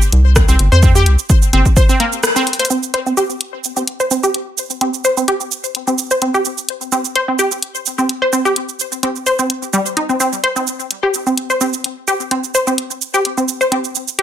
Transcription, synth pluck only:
0.48 C4
0.72 C5
0.83 C4
0.95 G4
1.53 C4
1.77 C5
1.89 C4
2.00 A#3
2.36 C4
2.59 C5
2.70 C4
2.94 C5
3.06 C4
3.17 G4
3.77 C4
4.00 C5
4.11 C4
4.23 G4
4.81 C4
5.05 C5
5.17 C4
5.28 G4
5.87 C4
6.11 C5
6.22 C4
6.34 G4
6.92 C4
7.16 C5
7.28 C4
7.39 G4
7.98 C4
8.22 C5
8.33 C4
8.45 G4
9.03 C4
9.26 C5
9.39 C4
9.73 G3
9.97 D#4
10.09 C4
10.20 C4
10.44 C5
10.56 C4
11.03 G4
11.27 C4
11.50 C5
11.61 C4
12.08 G4
12.31 C4
12.55 C5
12.67 C4
13.14 G4
13.37 C4
13.61 C5
13.72 C4
14.19 G4

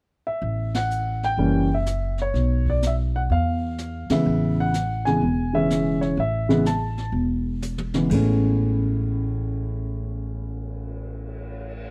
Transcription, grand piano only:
0.27 E5
0.75 F#5
1.24 G5
1.38 E3 G3 A#3 C#4
1.74 E5
2.22 C#5
2.70 D5
2.87 E5
3.16 F#5
3.32 F5
4.10 C#3 E3 G#3 B3 E5
4.60 F#5
5.05 C#3 E3 G#3 B3 G#5
5.53 C#3 E3 G#3 C#4 E5
6.01 C#5
6.20 E5
6.49 C#3 E3 G#3 B3
6.67 A5
7.95 C#3 E3 G#3 B3
8.10 A2 G#3 B3 C#4

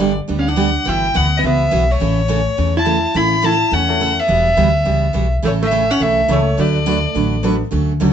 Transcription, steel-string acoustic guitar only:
0.00 D3 G3 B3 D4 G4
0.28 D3 G3 B3 D4 G4
0.56 D3 G3 B3 D4 G4
0.85 B2 E3 B3 E4 F#4
1.14 B2 E3 B3 E4 F#4
1.43 B2 E3 B3 E4 F#4
1.71 B2 E3 B3 E4 F#4
2.00 C#3 E3 A3 C#4 A4
2.28 C#3 E3 A3 C#4 A4
2.57 C#3 E3 A3 C#4 A4
2.85 C#3 E3 A3 C#4 A4
3.14 C#3 E3 A3 C#4 A4
3.42 C#3 E3 A3 C#4 A4
3.71 C#3 E3 A3 C#4 A4
4.00 C#3 E3 A3 C#4 A4
4.28 E3 G3 B3 F#4
4.57 E3 G3 B3 F#4
4.85 E3 G3 B3 F#4
5.13 E3 G3 B3 F#4
5.42 C#3 E3 A3 C#4 A4
5.71 C#3 E3 A3 C#4 A4
5.99 C#3 E3 A3 C#4 A4
6.28 C#3 E3 A3 C#4 A4
6.57 D3 F#3 A3 D4 F#4 B4
6.86 D3 F#3 A3 D4 F#4 B4
7.15 D3 F#3 A3 D4 F#4 B4
7.43 D3 F#3 A3 D4 F#4 B4
7.71 D3 F#3 A3 C#4 F#4
8.00 D3 F#3 A3 C#4 F#4

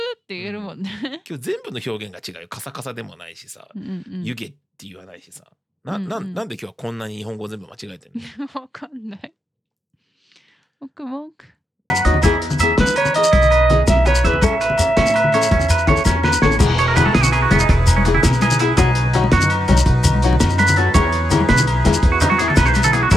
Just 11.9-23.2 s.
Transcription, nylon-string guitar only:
12.05 F#3 B3 D#4 F#4
12.24 E3 B3 E4 G#4
12.61 E3 B3 E4 G#4
13.16 E3 E4 G#4
13.71 B3 E4 G#4, muted nylon-string guitar stroke
14.23 E3 B3 E4 G#4
14.42 E3 B3 C#4 A4
14.77 E3 B3 C#4, muted nylon-string guitar stroke
15.33 E3 B3 C#4 A4
15.87 E3 B3 C#4 A4
16.42 E3 B3 C#4 A4
16.60 E3 B3 E4 G#4
16.96 E3 B3 E4 G#4
17.51 E3 B3 E4 G#4
18.06 E3 B3 E4 G#4
18.61 B3 E4 G#4
18.77 F#3 B3 F#4, muted nylon-string guitar stroke
19.13 F#3 D#4 F#4
19.68 F#3 D#4
20.24 F#3 D#4 F#4, muted nylon-string guitar stroke
20.76 F#3 B3 D#4 F#4
20.95 E3 B3 E4 G#4
21.30 E3 B3 E4 G#4
21.84 E3 B3 E4 G#4
22.40 E3 B3 E4
22.92 E3 B3 E4
23.12 E3 B3 C#4 A4

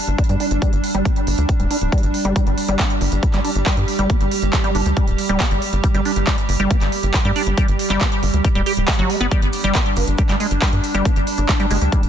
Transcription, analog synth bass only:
0.08 G1
0.29 G2
0.51 G1
0.73 G1
0.95 G1
1.27 G1
1.38 D2
1.60 D1
1.82 D1
2.03 G1
2.25 G1
2.47 G1
2.68 G1
3.01 G1
3.12 G1
3.34 G1
3.55 G1
3.77 G2
3.99 G1
4.21 G1
4.42 G1
4.75 G1
4.86 D2
5.08 D1
5.29 D1
5.51 G1
5.73 G1
5.95 G1
6.16 G1
6.49 G1
6.60 G1
6.81 G1
7.03 G1
7.25 G2
7.47 G1
7.68 G1
7.90 G1
8.23 G1
8.34 D2
8.55 D1
8.77 D1
8.99 G1
9.21 G1
9.42 G1
9.64 G1
9.97 G1
10.08 G1
10.29 G1
10.51 G1
10.73 G2
10.95 G1
11.16 G1
11.38 G1
11.71 G1
11.81 D2
12.03 D1

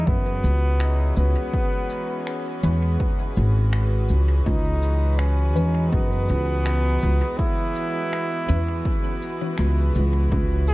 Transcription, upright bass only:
0.07 F#2
0.44 C#2
1.17 C#2
2.63 E2
3.37 G#1
4.10 C#2
4.47 C#2
5.56 E2
5.93 F#2
6.30 C#2
7.03 C#2
8.49 E2
9.59 C#2
9.96 C#2
10.32 C#2

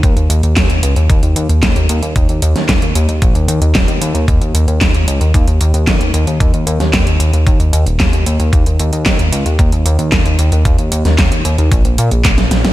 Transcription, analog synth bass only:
0.03 D#2
0.16 D#2
0.30 D#2
0.43 D#2
0.56 D#2
0.70 D#2
0.83 C#2
0.96 D#2
1.09 D#2
1.23 D#2
1.36 D#2
1.49 D#2
1.63 D#2
1.76 D#2
1.89 D#2
2.02 D#2
2.16 D#2
2.29 D#2
2.42 D#2
2.56 D#2
2.69 D#2
2.82 D#2
2.95 D#2
3.09 D#2
3.22 A#1
3.35 D#2
3.48 D#2
3.61 D#2
3.75 D#1
3.88 D#2
4.01 D#2
4.15 D#2
4.28 D#2
4.41 D#2
4.54 D#2
4.67 D#2
4.81 D#2
4.94 D#2
5.08 C#2
5.21 D#2
5.34 D#2
5.47 D#2
5.61 D#2
5.74 D#2
5.87 D#2
6.00 D#2
6.14 D#2
6.27 D#2
6.40 D#2
6.54 D#2
6.67 D#2
6.80 D#2
6.93 D#2
7.07 D#2
7.20 D#2
7.33 D#2
7.47 D#2
7.60 D#2
7.73 D#2
7.86 D#1
8.00 D#2
8.13 D#2
8.26 D#2
8.39 D#2
8.53 D#2
8.66 D#2
8.79 D#2
8.93 D#2
9.06 D#2
9.19 D#2
9.32 C#2
9.46 D#2
9.59 D#2
9.72 D#2
9.86 D#2
9.99 D#2
10.12 D#2
10.25 D#2
10.39 D#2
10.52 D#2
10.65 D#2
10.79 D#2
10.92 D#2
11.05 D#2
11.18 D#2
11.32 D#2
11.45 D#2
11.58 D#2
11.72 A#1
11.85 A#1
11.98 A#2
12.12 A#1
12.25 A#1
12.38 A#1
12.51 A#1
12.65 G#1

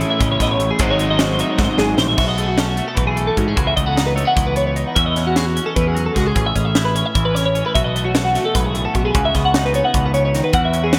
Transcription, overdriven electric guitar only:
Already playing: A2 E3 A3 C#4 E4
0.79 G#2 D#3 F#3 C4 D#4

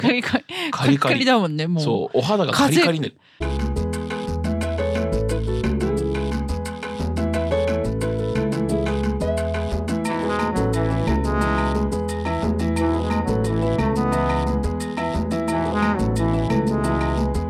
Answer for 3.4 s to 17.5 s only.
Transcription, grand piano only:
3.43 G#3 G#4 B4
3.76 G#3 G#4 B4
4.10 G#3 G#4 B4
4.45 E3 E4 E5
4.78 G#3 G#4 B4
4.96 E3 E4 E5
5.12 A3 A4 B4
5.46 A3 A4 B4
5.81 E3 E4 E5
5.98 E3 E4 E5
6.14 G#3 G#4 B4
6.49 G#3 G#4 B4
6.83 G#3 G#4 B4
7.17 E3 E4 E5
7.50 G#3 G#4 B4
7.68 E3 E4 E5
7.85 A3 A4 B4
8.19 A3 A4 B4
8.52 E3 E4 E5
8.69 E3 E4 E5
8.86 G#3 G#4 B4
9.20 G#3 G#4 B4
9.55 G#3 G#4 B4
9.89 E3 E4 E5
10.23 G#3 G#4 B4
10.57 A3 A4 B4
10.91 E3 E4 E5
11.08 A3 A4 B4
11.41 E3 E4 E5
11.75 G#3 G#4 B4
11.92 G#3 G#4 B4
12.25 E3 E4 E5
12.43 G#3 G#4 B4
12.60 E3 E4 E5
12.94 G#3 G#4 B4
13.28 A3 A4 B4
13.62 E3 E4 E5
13.79 A3 A4 B4
14.12 E3 E4 E5
14.46 G#3 G#4 B4
14.64 G#3 G#4 B4
14.97 E3 E4 E5
15.14 G#3 G#4 B4
15.31 E3 E4 E5
15.65 G#3 G#4 B4
15.99 A3 A4 B4
16.33 E3 E4 E5
16.50 A3 A4 B4
16.84 E3 E4 E5
17.18 G#3 G#4 B4
17.35 G#3 G#4 B4

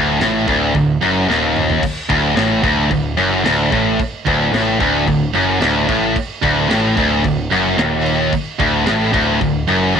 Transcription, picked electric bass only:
Already playing: D1
0.21 A1
0.48 D1
0.75 D1
1.03 F#1
1.29 D#1
2.10 D1
2.37 A1
2.64 D1
2.91 D1
3.18 F#1
3.46 D1
3.72 A1
4.27 D1
4.52 A1
4.81 D1
5.08 D1
5.34 F#1
5.62 D1
5.89 A1
6.43 D1
6.71 A1
6.97 D1
7.24 D1
7.51 F#1
7.78 D#1
8.60 D1
8.88 A1
9.14 D1
9.41 D1
9.69 F#1

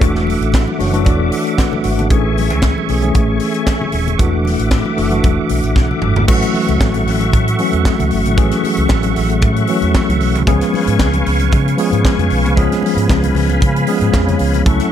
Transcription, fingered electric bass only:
0.01 E1
0.41 A1
0.80 F#1
1.06 E1
1.85 G#1
2.10 A1
2.50 C#2
2.89 B1
3.15 A1
3.94 D#1
4.20 E1
4.59 A1
4.98 F#1
5.24 E1
5.50 B1
5.64 A1
5.76 B1
6.02 G1
6.17 G#1
6.28 A1
6.69 C#2
6.81 A1
7.06 A1
7.33 A2
7.73 E2
8.00 C#2
8.13 G1
8.26 G#1
8.37 A1
8.78 C#2
8.90 A1
9.17 A1
9.43 A2
9.83 E2
10.09 C#2
10.22 B1
10.35 C2
10.47 C#2
10.88 G#2
10.99 C#2
11.27 C#2
11.52 C#3
11.92 G#2
12.18 F2
12.31 B1
12.44 C2
12.57 C#2
12.96 G#2
13.10 C#2
13.35 C#2
13.62 C#3
14.01 G#2
14.14 F2
14.40 C#2
14.67 C#2

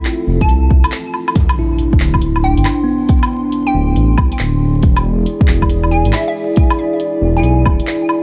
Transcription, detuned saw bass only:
0.27 F1
0.49 C2
0.70 C2
2.00 D1
2.21 D1
2.57 G1
3.74 D1
3.96 A1
4.18 C2
4.40 D1
4.83 E1
5.48 E1
5.70 E1
6.06 G#1
7.22 E1
7.43 B1
7.66 D1

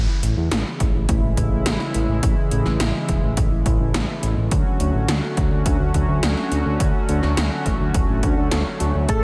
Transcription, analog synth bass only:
0.23 A1
0.37 E2
0.51 A1
0.80 A1
0.95 A1
1.09 A1
1.23 A1
1.37 A1
1.52 A1
1.66 A1
1.95 A1
2.09 A1
2.23 A1
2.52 A1
2.66 A1
2.80 A1
3.09 E1
3.23 A1
3.37 A1
3.52 A1
3.66 A1
3.80 A1
3.94 A1
4.23 A1
4.37 A1
4.52 D2
4.80 D2
4.94 A1
5.08 D2
5.37 D2
5.51 D2
5.66 D2
5.80 D2
5.94 D2
6.09 D2
6.23 D2
6.52 D2
6.66 D2
6.80 D2
7.09 D2
7.23 D2
7.38 D2
7.66 A1
7.81 D2
7.95 D1
8.09 A1
8.23 D2
8.38 D2
8.52 D2
8.81 D2
8.95 D2
9.09 A1

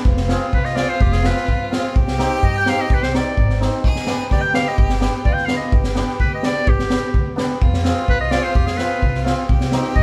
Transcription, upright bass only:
0.05 F1
0.53 C2
1.01 F1
1.49 G2
1.96 C2
2.43 G2
2.90 C2
3.38 G#1
3.84 G1
4.31 D2
4.78 G1
5.25 D2
5.72 G1
6.20 D2
6.67 G1
7.14 D2
7.62 F2
8.08 C2
8.55 F2
9.03 C2
9.49 C2
9.96 G2

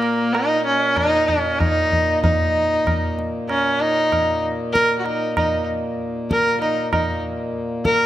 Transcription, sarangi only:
Already playing: A#3
0.35 D#4
0.66 C#4
0.97 D#4
1.28 C#4
1.59 D#4
2.23 D#4
3.49 C#4
3.81 D#4
4.73 A#4
4.99 F#4
5.05 D#4
5.37 D#4
6.31 A#4
6.61 D#4
6.92 D#4
7.85 A#4

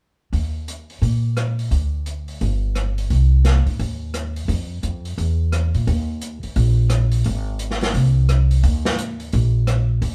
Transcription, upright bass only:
0.33 D#2
1.02 A#2
1.71 D2
2.41 G1
3.10 C2
3.67 muted upright bass stroke
3.79 D#2
4.48 F2
4.83 F2
5.18 E2
5.74 A#2
5.87 D#2
6.43 muted upright bass stroke
6.56 A#1
7.26 G#1
7.95 C2
8.63 D#2
9.33 A#1
10.02 D#2

